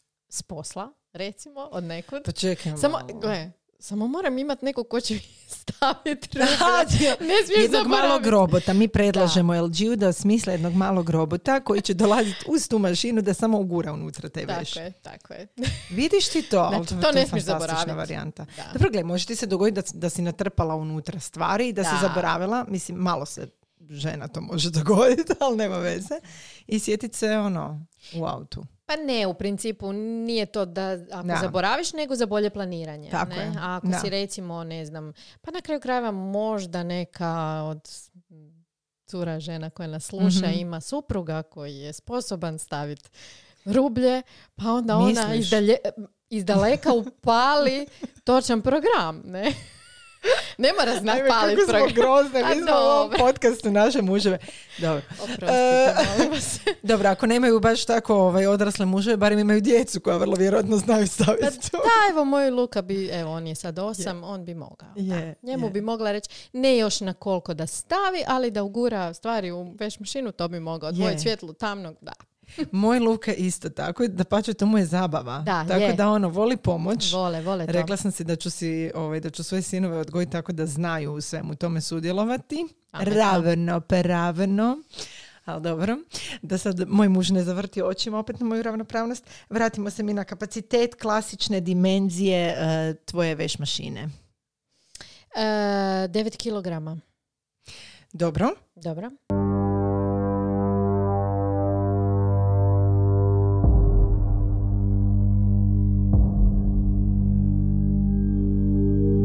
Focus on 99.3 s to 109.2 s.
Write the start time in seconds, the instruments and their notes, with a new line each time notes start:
Already playing: synth drone G1 G2
103.64 synth drone G1 G2, ambient pad G3, impact
104.23 ambient pad D4
106.13 impact
107.06 ambient pad G4
107.75 ambient pad A#4